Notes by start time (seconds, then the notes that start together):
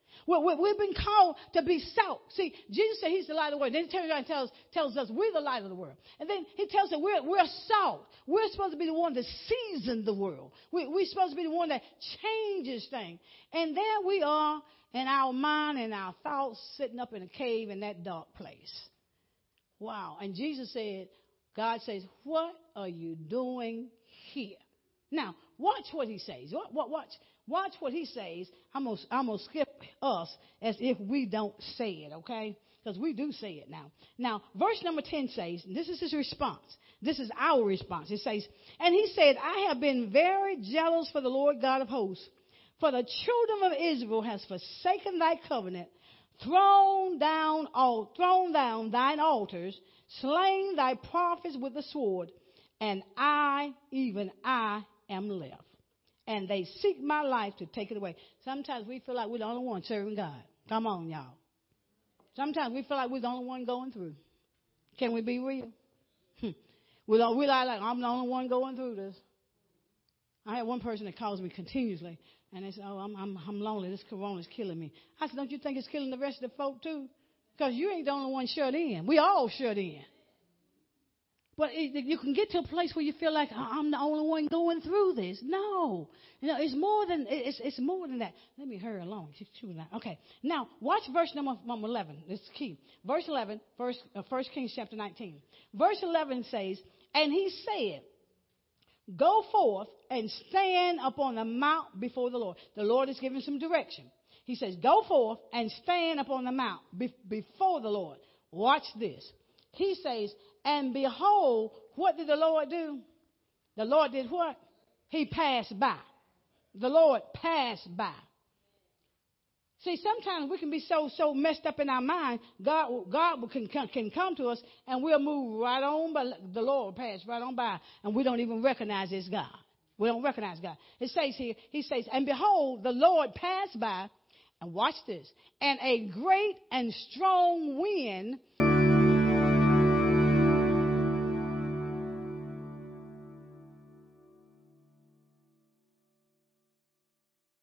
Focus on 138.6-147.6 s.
Already playing: D2 D3 A3 D4 E4 F#4 D5 D6